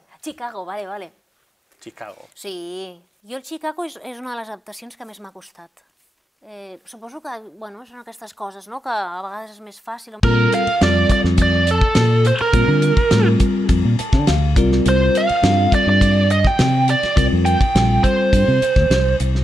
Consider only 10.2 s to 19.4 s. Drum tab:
CC |x---------------|----------------|----------------|----------------|
RD |--xxx-x-x-x-x-xx|x-xxx-x-x-xxx-x-|x-xxx-x-x-x-x-xx|x-xxx-x-x-xxx-x-|
HH |--p-p-p-p-p-p-p-|p-p-p-p-p-p-p-p-|p-p-p-p-p-p-p-p-|p-p-p-p-p-p-p-p-|
SD |----o--o----o---|----o------oo--o|----o------oo--o|----o------oo--o|
BD |o-----o-o--o----|o--o--o-o--o--o-|------o-o--o----|o--o--o-o--o----|